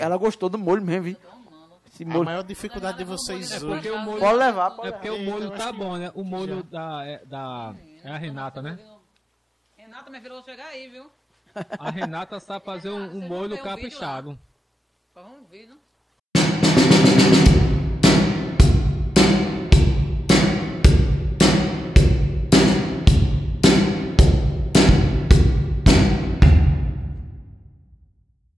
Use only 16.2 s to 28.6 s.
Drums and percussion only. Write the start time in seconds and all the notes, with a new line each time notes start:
16.35 snare
16.63 snare
16.77 snare
16.90 snare
17.04 snare
17.18 snare
17.32 snare
17.45 kick, closed hi-hat
18.03 snare, closed hi-hat
18.60 kick, closed hi-hat
19.16 snare, closed hi-hat
19.72 kick, closed hi-hat
20.29 snare, closed hi-hat
20.84 kick, closed hi-hat
21.40 snare, closed hi-hat
21.96 kick, closed hi-hat
22.52 snare, closed hi-hat
22.67 snare
23.07 kick, closed hi-hat
23.63 snare, closed hi-hat
24.19 kick, closed hi-hat
24.74 snare, closed hi-hat
24.89 kick
25.31 kick, closed hi-hat
25.86 kick, snare, closed hi-hat
26.42 kick, floor tom